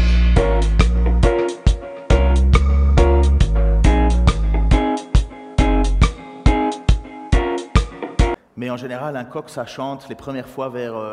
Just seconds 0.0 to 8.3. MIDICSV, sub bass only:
0, 0, Header, 1, 2, 480
1, 0, Start_track
1, 0, Key_signature, -5, "minor"
1, 0, Tempo, 869565
1, 1881, Time_signature, 4, 2, 24, 8
1, 4606, End_track
2, 0, Start_track
2, 0, Title_t, "Sub bass"
2, 0, Program_c, 0, 38
2, 0, Note_on_c, 0, 34, 117
2, 190, Note_off_c, 0, 34, 0
2, 207, Note_on_c, 0, 32, 86
2, 432, Note_off_c, 0, 32, 0
2, 442, Note_on_c, 0, 34, 90
2, 669, Note_off_c, 0, 34, 0
2, 1165, Note_on_c, 0, 36, 97
2, 1391, Note_off_c, 0, 36, 0
2, 1402, Note_on_c, 0, 37, 95
2, 1860, Note_off_c, 0, 37, 0
2, 1885, Note_on_c, 0, 32, 115
2, 2111, Note_off_c, 0, 32, 0
2, 2126, Note_on_c, 0, 34, 79
2, 2351, Note_off_c, 0, 34, 0
2, 2363, Note_on_c, 0, 32, 89
2, 2590, Note_off_c, 0, 32, 0
2, 3087, Note_on_c, 0, 30, 81
2, 3313, Note_off_c, 0, 30, 0
2, 4606, End_track
0, 0, End_of_file